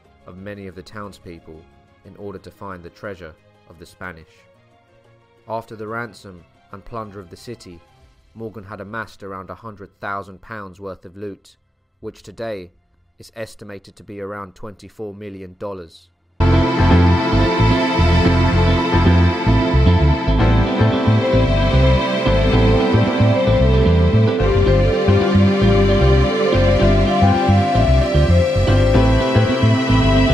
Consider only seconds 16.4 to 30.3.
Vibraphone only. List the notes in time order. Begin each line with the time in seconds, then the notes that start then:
21.21 C5
21.36 D5
21.49 E5
21.64 C5
21.90 D5
22.17 C5
22.43 A4
22.96 D5
23.35 C5
23.62 A4
24.42 G4
24.68 C5
24.83 A4
24.96 G4
25.23 F4
25.37 G4
26.30 A4
26.44 C5
26.71 D5
26.83 E5
27.09 F5
27.23 G5
27.49 F5
27.77 E5
28.04 D5
28.30 C5
30.03 E5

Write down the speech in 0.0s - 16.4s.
of many of the townspeople in order to find the treasure of the Spanish. After the ransom and plunder of the city, Morgan had amassed around a hundred thousand pounds worth of loot, which today is estimated to be around $24 million.